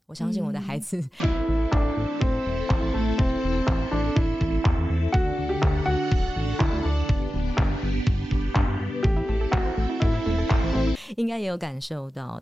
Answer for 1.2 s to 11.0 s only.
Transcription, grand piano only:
\new Staff \with { instrumentName = "Grand piano" } { \time 4/4 \key a \dorian \tempo 4 = 123 e'4 d'4 c'4. a8 | c'4. d'8 e'4. r8 | fis'8. g'8. fis'4. e'8 d'8~ | d'4. r2 r8 |
g'4 fis'4 e'4. c'8 | }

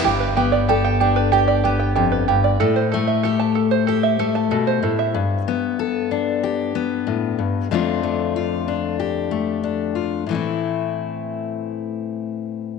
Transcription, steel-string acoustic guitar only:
\new Staff \with { instrumentName = "Steel-string acoustic guitar" } { \time 4/4 \key a \minor \tempo 4 = 94 << { r8 b8 a'8 d'8 g'8 b4. | r8 a8 g'4 g'8 a4. | r8 b8 a'8 d'8 g'8 b4. | <d a d' f'>8 a8 f'8 d'8 g'8 a8 d'8 f'8 |
<e a c' e'>1 | } \\ { g,2. f,8 g,8 | a,2. b,8 a,8 | g,2. a,8 g,8 | f,1 |
a,1 | } >> }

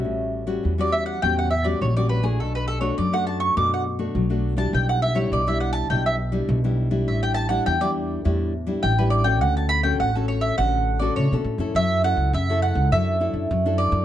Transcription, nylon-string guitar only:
\new Staff \with { instrumentName = "Nylon-string guitar" } { \time 4/4 \key d \major \tempo 4 = 103 << { <g cis' fis'>8. <g cis' fis'>8 <g cis' fis'>8. <g cis' fis'>8 r16 <g cis' fis'>8 <g cis' fis'>8 <a d' fis'>16~ | <a d' fis'>8. <a d' fis'>8 <a d' fis'>8. <a d' fis'>8 r16 <a d' fis'>8 <a d' fis'>8 <g d' e'>16~ | <g d' e'>8. <g d' e'>8 <g d' e'>8. <g d' e'>8 r16 <g d' e'>8 <g d' e'>8 <g d' e'>16~ | <g d' e'>8. <g d' e'>8 <g d' e'>8. <g d' e'>8 r16 <g d' e'>8 <g d' e'>8 <cis' fis' a'>16~ |
<cis' fis' a'>8. <cis' fis' a'>8 <cis' fis' a'>8. <cis' fis' a'>8. <cis' fis' a'>8 <cis' fis' a'>8 <cis' e' a'>16~ | <cis' e' a'>8 <cis' e' a'>8 r16 <cis' e' a'>8. <d' e' a'>8 <d' e' a'>8 r16 <d' e' a'>8. | } \\ { a,4 e4 a,4 e4 | b,4 fis4 b,4 fis4 | b,4 b,4 b,4 b,4 | a,4 e4 a,4 e4 |
d4 a,4 d4 a,4 | fis4 cis4 fis4 fis4 | } >> }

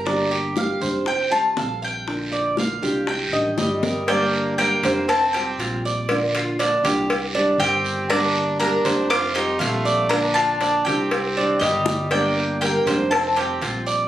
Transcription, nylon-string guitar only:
\new Staff \with { instrumentName = "Nylon-string guitar" } { \time 4/4 \key f \mixolydian \tempo 4 = 120 <d g bes d' g'>4 <g bes d' g'>8 <g bes d' g'>8 r8 <g c' f'>8 <f g c' f'>4 | <d bes d' f'>4 <d bes d' f'>8 <bes d' f'>8 r8 <ees g d' g'>8 <ees g g'>4 | <d g bes d' g'>4 <g bes d' g'>8 <g bes d' g'>8 r8 <g c' f'>8 <f g c' f'>4 | <d bes d' f'>4 <d bes d' f'>8 <bes d' f'>8 r8 <ees g d' g'>8 <ees g d' g'>4 |
<d g bes d' g'>4 <g bes d' g'>8 <g bes d' g'>8 r8 <g c' f'>8 <f g c' f'>4 | <d bes d' f'>4 <d bes d' f'>8 <bes d' f'>8 r8 <ees g d' g'>8 <ees g g'>4 | <d g bes d' g'>4 <g bes d' g'>8 <g bes d' g'>8 r8 <g c' f'>8 <f g c' f'>4 | }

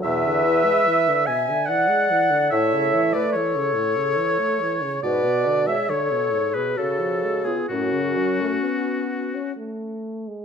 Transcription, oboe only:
\new Staff \with { instrumentName = "Oboe" } { \time 3/4 \key fis \minor \tempo 4 = 71 e''4. gis''8 fis''4 | e''8. d''16 cis''2 | d''8. e''16 cis''8. b'16 a'8. gis'16 | fis'2 r4 | }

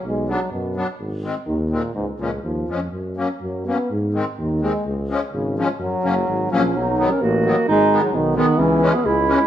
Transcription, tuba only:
\new Staff \with { instrumentName = "Tuba" } { \clef bass \time 2/4 \key fis \major \tempo 4 = 127 b,,4 fis,4 | gis,,4 dis,4 | cis,8 cis,8 dis,8 eis,8 | fis,4 fis,4 |
gis,4 dis,4 | cis,4 gis,,4 | fis,8 fis,,8 gis,,8 ais,,8 | \key b \major b,,4 a,,4 |
gis,,4 b,,4 | cis,4 cis,4 | }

